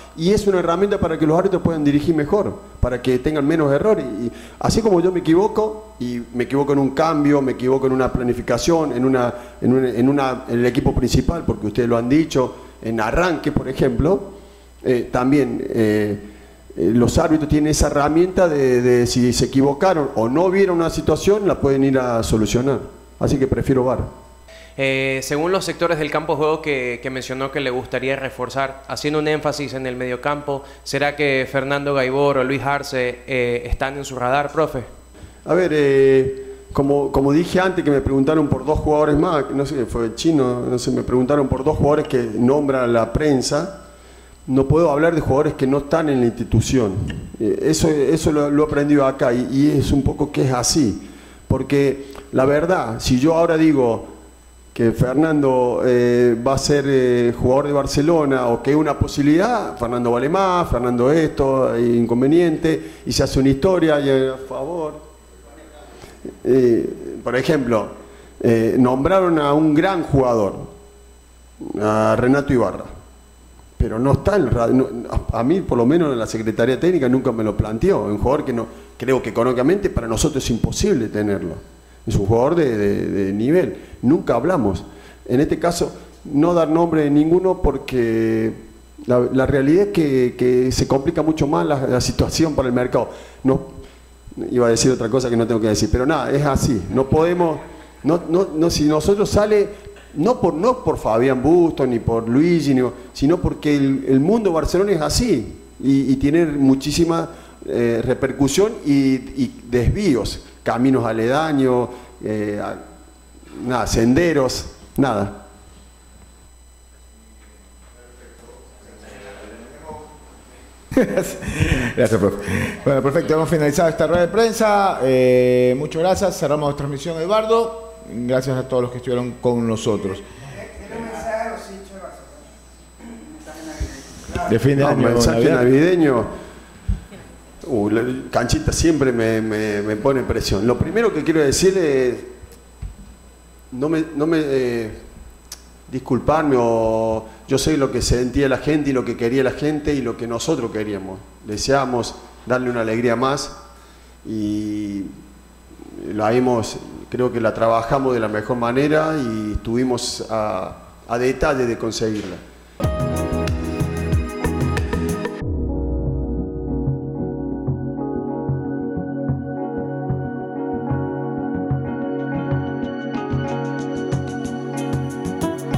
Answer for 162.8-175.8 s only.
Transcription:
Already playing: E3 G#3 D#4 D#5 D#6
162.82 E2 B3 D#4 F#4 G#4 D#5, kick, muted conga, cabasa
163.00 high conga, low conga, cabasa
163.12 B3 D#4
163.16 F#4 G#4, cabasa
163.31 E2, cabasa
163.48 finger snap, kick, muted conga, cabasa
163.64 high conga, cabasa
163.80 E2, low conga, cabasa
163.97 muted conga, cabasa
164.12 kick, high conga, cabasa
164.29 cabasa
164.41 B3 D#4, cross-stick
164.45 E2 F#4 G#4, cabasa
164.61 muted conga, high conga, low conga, cabasa
164.77 finger snap, kick, cross-stick, cabasa
164.93 E2, cross-stick, low conga, cabasa
165.09 muted conga, high conga, low conga, cabasa
165.25 cross-stick, cabasa
165.39 C#3 A#3 C#4 D#4 F#4 A#4 F#5 F#6, impact
165.57 high conga
165.69 C#4 D#4
165.74 F#4 A#4, cabasa
165.88 muted conga, cabasa
166.06 low conga, cabasa
166.22 high conga, cabasa
166.37 muted conga, low conga, cabasa
166.55 cabasa
166.68 C#4 D#4 F#4 A#4, high conga, cabasa
166.86 low conga
167.02 muted conga, cabasa
167.15 C#4 D#4, high conga
167.19 F#4 A#4, low conga, cabasa
167.35 cabasa
167.52 muted conga
167.67 high conga, low conga, cabasa
167.84 cabasa
167.97 C#4 D#4 F#4 G#4, cabasa
168.15 muted conga, high conga
168.28 C#4 D#4
168.32 F#4 A#4, cabasa
168.48 low conga, cabasa
168.64 muted conga, cabasa
168.80 high conga, cabasa
168.96 low conga, cabasa
169.13 cabasa
169.28 muted conga, high conga, low conga, cabasa
169.57 C#4 D#4
169.62 F#4 A#4, cabasa
169.77 muted conga, high conga, cabasa
169.93 cabasa
170.09 low conga
170.24 high conga, cabasa
170.41 muted conga, cabasa
170.56 C#4 D#4 F#4 A#4, cabasa
170.73 high conga
170.87 C#4 D#4, muted conga, low conga, cabasa
170.91 F#4 A#4
171.07 cabasa
171.23 cabasa
171.37 high conga, cabasa
171.54 muted conga, low conga, cabasa
171.70 low conga, cabasa
171.85 C#4 D#4 F#4 A#4, high conga, cabasa
172.02 muted conga
172.19 cabasa
172.32 C#4 D#4, high conga, low conga, cabasa
172.36 F#4 A#4
172.51 low conga, cabasa
172.67 muted conga
172.83 high conga, cabasa
173.01 cabasa
173.14 C#4 D#4 F#4 G#4, muted conga, cabasa
173.30 high conga, low conga, cabasa
173.44 C#4 D#4, cabasa
173.49 F#4 A#4
173.65 cabasa
173.79 muted conga, cabasa
173.95 high conga, cabasa
174.12 low conga, cabasa
174.28 muted conga, cabasa
174.44 high conga, cabasa
174.73 C#4 D#4
174.77 F#4 A#4, cabasa
174.93 muted conga, high conga, low conga, cabasa
175.10 cabasa
175.25 low conga, cabasa
175.41 E4, muted conga, high conga, low conga, cabasa
175.58 cabasa
175.71 D#2 D#3 C#4 D#4 F#4 A#4, kick, cabasa

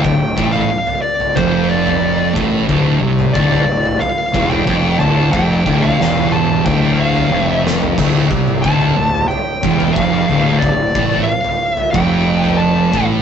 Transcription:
0.02 D1 D2 G5, kick, floor tom
0.37 A1 A2, kick
0.52 F5, floor tom, mid tom
0.87 floor tom
1.02 D5
1.20 floor tom
1.35 F1 F2 C5, kick, floor tom
1.69 D5
1.87 floor tom
2.35 A1 A2, kick, floor tom
2.67 D1 D2, kick, floor tom
3.01 C2 C3
3.19 floor tom, mid tom
3.33 D1 D2 D5, kick
3.52 floor tom
3.66 D1 D2
3.86 floor tom
4.00 F5, floor tom
4.33 E1 E2, kick
4.49 G5, floor tom
4.66 F1 F2, kick
4.99 D1 D2 A5, floor tom
5.32 F1 F2 G5, kick, floor tom
5.66 D1 D2, kick, floor tom
5.82 F5, floor tom
5.99 E1 E2, snare
6.16 floor tom
6.32 A5, mid tom
6.49 floor tom
6.65 D1 D2 G5, kick, floor tom
6.99 F5
7.15 floor tom
7.30 F1 F2, high tom
7.43 E5
7.67 snare
7.82 floor tom
7.97 D1 D2, kick, floor tom, crash
8.30 C2 C3, kick
8.48 floor tom, mid tom
8.62 D1 D2 A5, kick
8.81 floor tom
8.95 D1 D2
9.14 floor tom
9.28 G5, floor tom
9.63 E1 E2, kick
9.80 floor tom
9.93 F1 F2 F5, kick
10.29 D1 D2, floor tom
10.58 D5
10.62 D1 D2, kick, floor tom
10.95 A1 A2, kick
11.12 floor tom, mid tom
11.23 F5
11.44 floor tom
11.73 E5, floor tom
11.91 F1 F2 G5, kick, floor tom
12.44 floor tom
12.58 A5
12.92 A1 A2, kick, floor tom

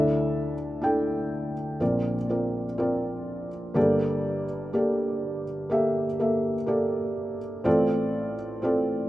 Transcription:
Already playing: D2 D3 D4 E4 A4 E5
0.81 D4 E4 A4 G5
1.80 A#1 A#2 C4 F4 A#4 D5
2.29 C4 F4 A#4 D5
2.78 C4 F4 A#4 D5
3.74 G1 G2 A#3 G4 A4 D5
4.73 A#3 G4 A4 D5
5.70 A#3 G4 A4 E5
6.19 A#3 G4 A4 E5
6.66 A#3 G4 A4 D5
7.64 A1 A2 C4 F4 A4 D5
8.62 C4 F4 A4 D5

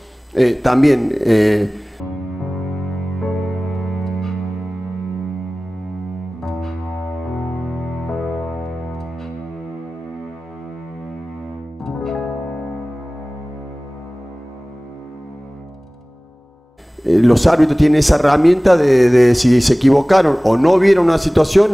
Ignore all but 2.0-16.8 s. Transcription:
Already playing: F#2
2.40 C#3
3.21 A3 A4 C#5
6.42 E2
7.25 B2
8.09 B3 G#4 E5
11.80 C#2
11.87 C#3
11.94 B3
12.01 G#4
12.08 E5
12.15 G#5

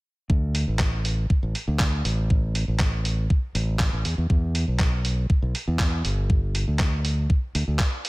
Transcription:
0.30 D2, kick
0.55 open hi-hat
0.68 A1
0.79 kick, clap
1.05 open hi-hat
1.30 kick
1.43 A1
1.55 open hi-hat
1.68 D2
1.80 kick, clap
2.05 A1, open hi-hat
2.30 kick
2.55 open hi-hat
2.68 A1
2.80 kick, clap
3.05 open hi-hat
3.30 kick
3.55 A1, open hi-hat
3.79 kick, clap
3.93 A1
4.05 E2, open hi-hat
4.18 E2
4.30 E2, kick
4.55 open hi-hat
4.68 B1
4.80 kick, clap
5.05 open hi-hat
5.30 kick
5.42 B1
5.55 open hi-hat
5.67 E2
5.79 kick, clap
6.05 G1, open hi-hat
6.30 kick
6.55 open hi-hat
6.68 D2
6.79 kick, clap
7.05 open hi-hat
7.30 kick
7.55 D2, open hi-hat
7.68 D2
7.79 kick, clap
8.05 open hi-hat

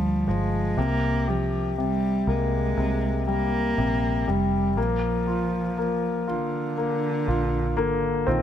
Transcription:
Already playing: D2 F3 G3
0.27 G1 F3 G#3
0.77 C2 C3 A#3
1.28 F3 G4
1.78 C3 G3
2.27 C2 G#3 A#3
2.77 C2 C3
3.27 G3 A#3
3.78 A#1 C3
4.28 F1 G3
4.77 A#1 F3 A#3
5.27 F4
5.78 A#3
6.28 D3 F4
6.78 A#3
7.27 A#1 F4
7.77 G#1 D3 A#3
8.27 A#1 D#3 C4 F4

